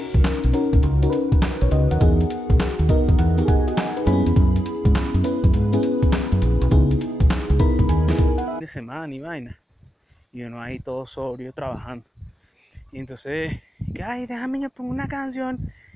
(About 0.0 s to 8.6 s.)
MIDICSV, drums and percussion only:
0, 0, Header, 1, 2, 480
1, 0, Start_track
1, 0, Key_signature, 5, "major"
1, 0, Tempo, 588235
1, 1639, Time_signature, 4, 2, 24, 8
1, 7019, End_track
2, 0, Start_track
2, 0, Title_t, "Drums"
2, 115, Note_on_c, 9, 42, 55
2, 118, Note_on_c, 9, 36, 92
2, 197, Note_off_c, 9, 42, 0
2, 197, Note_on_c, 9, 42, 68
2, 198, Note_on_c, 9, 38, 113
2, 199, Note_off_c, 9, 36, 0
2, 204, Note_on_c, 9, 39, 82
2, 279, Note_off_c, 9, 42, 0
2, 280, Note_off_c, 9, 38, 0
2, 286, Note_off_c, 9, 39, 0
2, 356, Note_on_c, 9, 42, 46
2, 436, Note_off_c, 9, 42, 0
2, 436, Note_on_c, 9, 42, 73
2, 518, Note_off_c, 9, 42, 0
2, 597, Note_on_c, 9, 36, 86
2, 597, Note_on_c, 9, 42, 53
2, 676, Note_off_c, 9, 42, 0
2, 676, Note_on_c, 9, 42, 83
2, 678, Note_off_c, 9, 36, 0
2, 758, Note_off_c, 9, 42, 0
2, 837, Note_on_c, 9, 42, 52
2, 918, Note_off_c, 9, 42, 0
2, 918, Note_on_c, 9, 42, 68
2, 1000, Note_off_c, 9, 42, 0
2, 1077, Note_on_c, 9, 36, 82
2, 1079, Note_on_c, 9, 42, 50
2, 1159, Note_off_c, 9, 36, 0
2, 1159, Note_off_c, 9, 42, 0
2, 1159, Note_on_c, 9, 38, 102
2, 1159, Note_on_c, 9, 42, 76
2, 1165, Note_on_c, 9, 39, 83
2, 1240, Note_off_c, 9, 38, 0
2, 1240, Note_off_c, 9, 42, 0
2, 1246, Note_off_c, 9, 39, 0
2, 1317, Note_on_c, 9, 42, 51
2, 1398, Note_off_c, 9, 42, 0
2, 1398, Note_on_c, 9, 42, 61
2, 1480, Note_off_c, 9, 42, 0
2, 1559, Note_on_c, 9, 42, 58
2, 1640, Note_off_c, 9, 42, 0
2, 1640, Note_on_c, 9, 36, 109
2, 1640, Note_on_c, 9, 42, 79
2, 1721, Note_off_c, 9, 36, 0
2, 1721, Note_off_c, 9, 42, 0
2, 1799, Note_on_c, 9, 42, 54
2, 1880, Note_off_c, 9, 42, 0
2, 1880, Note_on_c, 9, 42, 72
2, 1962, Note_off_c, 9, 42, 0
2, 2038, Note_on_c, 9, 36, 93
2, 2039, Note_on_c, 9, 42, 56
2, 2118, Note_off_c, 9, 42, 0
2, 2118, Note_on_c, 9, 42, 63
2, 2119, Note_on_c, 9, 38, 112
2, 2120, Note_off_c, 9, 36, 0
2, 2125, Note_on_c, 9, 39, 86
2, 2200, Note_off_c, 9, 42, 0
2, 2201, Note_off_c, 9, 38, 0
2, 2207, Note_off_c, 9, 39, 0
2, 2277, Note_on_c, 9, 42, 50
2, 2358, Note_off_c, 9, 42, 0
2, 2358, Note_on_c, 9, 42, 71
2, 2359, Note_on_c, 9, 36, 88
2, 2440, Note_off_c, 9, 36, 0
2, 2440, Note_off_c, 9, 42, 0
2, 2517, Note_on_c, 9, 36, 83
2, 2519, Note_on_c, 9, 42, 52
2, 2599, Note_off_c, 9, 36, 0
2, 2600, Note_off_c, 9, 42, 0
2, 2600, Note_on_c, 9, 42, 89
2, 2682, Note_off_c, 9, 42, 0
2, 2760, Note_on_c, 9, 42, 52
2, 2841, Note_off_c, 9, 42, 0
2, 2841, Note_on_c, 9, 36, 92
2, 2841, Note_on_c, 9, 42, 72
2, 2922, Note_off_c, 9, 36, 0
2, 2923, Note_off_c, 9, 42, 0
2, 3001, Note_on_c, 9, 42, 54
2, 3079, Note_off_c, 9, 42, 0
2, 3079, Note_on_c, 9, 38, 98
2, 3079, Note_on_c, 9, 42, 77
2, 3085, Note_on_c, 9, 39, 81
2, 3161, Note_off_c, 9, 38, 0
2, 3161, Note_off_c, 9, 42, 0
2, 3167, Note_off_c, 9, 39, 0
2, 3238, Note_on_c, 9, 42, 54
2, 3319, Note_off_c, 9, 42, 0
2, 3319, Note_on_c, 9, 42, 68
2, 3401, Note_off_c, 9, 42, 0
2, 3480, Note_on_c, 9, 42, 62
2, 3560, Note_off_c, 9, 42, 0
2, 3560, Note_on_c, 9, 36, 113
2, 3560, Note_on_c, 9, 42, 80
2, 3641, Note_off_c, 9, 42, 0
2, 3642, Note_off_c, 9, 36, 0
2, 3720, Note_on_c, 9, 42, 51
2, 3802, Note_off_c, 9, 42, 0
2, 3802, Note_on_c, 9, 42, 80
2, 3883, Note_off_c, 9, 42, 0
2, 3959, Note_on_c, 9, 36, 97
2, 3960, Note_on_c, 9, 42, 58
2, 4039, Note_off_c, 9, 42, 0
2, 4039, Note_on_c, 9, 42, 64
2, 4040, Note_on_c, 9, 38, 105
2, 4041, Note_off_c, 9, 36, 0
2, 4046, Note_on_c, 9, 39, 93
2, 4120, Note_off_c, 9, 42, 0
2, 4121, Note_off_c, 9, 38, 0
2, 4127, Note_off_c, 9, 39, 0
2, 4197, Note_on_c, 9, 42, 49
2, 4277, Note_off_c, 9, 42, 0
2, 4277, Note_on_c, 9, 42, 68
2, 4359, Note_off_c, 9, 42, 0
2, 4437, Note_on_c, 9, 36, 83
2, 4438, Note_on_c, 9, 42, 54
2, 4517, Note_off_c, 9, 42, 0
2, 4517, Note_on_c, 9, 42, 81
2, 4519, Note_off_c, 9, 36, 0
2, 4599, Note_off_c, 9, 42, 0
2, 4678, Note_on_c, 9, 42, 53
2, 4758, Note_off_c, 9, 42, 0
2, 4758, Note_on_c, 9, 42, 69
2, 4839, Note_off_c, 9, 42, 0
2, 4917, Note_on_c, 9, 36, 75
2, 4919, Note_on_c, 9, 42, 52
2, 4997, Note_off_c, 9, 42, 0
2, 4997, Note_on_c, 9, 38, 99
2, 4997, Note_on_c, 9, 42, 76
2, 4998, Note_off_c, 9, 36, 0
2, 5003, Note_on_c, 9, 39, 81
2, 5079, Note_off_c, 9, 38, 0
2, 5079, Note_off_c, 9, 42, 0
2, 5085, Note_off_c, 9, 39, 0
2, 5156, Note_on_c, 9, 42, 56
2, 5238, Note_off_c, 9, 42, 0
2, 5238, Note_on_c, 9, 42, 70
2, 5319, Note_off_c, 9, 42, 0
2, 5399, Note_on_c, 9, 42, 58
2, 5478, Note_off_c, 9, 42, 0
2, 5478, Note_on_c, 9, 42, 72
2, 5479, Note_on_c, 9, 36, 109
2, 5560, Note_off_c, 9, 42, 0
2, 5561, Note_off_c, 9, 36, 0
2, 5639, Note_on_c, 9, 42, 48
2, 5721, Note_off_c, 9, 42, 0
2, 5721, Note_on_c, 9, 42, 80
2, 5803, Note_off_c, 9, 42, 0
2, 5878, Note_on_c, 9, 36, 90
2, 5878, Note_on_c, 9, 42, 57
2, 5958, Note_off_c, 9, 42, 0
2, 5958, Note_on_c, 9, 42, 70
2, 5959, Note_on_c, 9, 38, 111
2, 5960, Note_off_c, 9, 36, 0
2, 5965, Note_on_c, 9, 39, 88
2, 6040, Note_off_c, 9, 42, 0
2, 6041, Note_off_c, 9, 38, 0
2, 6047, Note_off_c, 9, 39, 0
2, 6117, Note_on_c, 9, 42, 47
2, 6198, Note_off_c, 9, 42, 0
2, 6198, Note_on_c, 9, 42, 73
2, 6199, Note_on_c, 9, 36, 94
2, 6279, Note_off_c, 9, 42, 0
2, 6280, Note_off_c, 9, 36, 0
2, 6357, Note_on_c, 9, 36, 81
2, 6359, Note_on_c, 9, 42, 54
2, 6439, Note_off_c, 9, 36, 0
2, 6439, Note_off_c, 9, 42, 0
2, 6439, Note_on_c, 9, 42, 88
2, 6521, Note_off_c, 9, 42, 0
2, 6597, Note_on_c, 9, 38, 66
2, 6600, Note_on_c, 9, 42, 48
2, 6679, Note_off_c, 9, 38, 0
2, 6679, Note_off_c, 9, 42, 0
2, 6679, Note_on_c, 9, 42, 75
2, 6680, Note_on_c, 9, 36, 88
2, 6760, Note_off_c, 9, 42, 0
2, 6762, Note_off_c, 9, 36, 0
2, 6840, Note_on_c, 9, 42, 48
2, 6922, Note_off_c, 9, 42, 0
2, 7019, End_track
0, 0, End_of_file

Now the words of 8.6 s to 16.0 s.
de semana y vaina, y uno ahí todo sobrio trabajando. Y entonces, que, ay, déjame yo pongo una canción,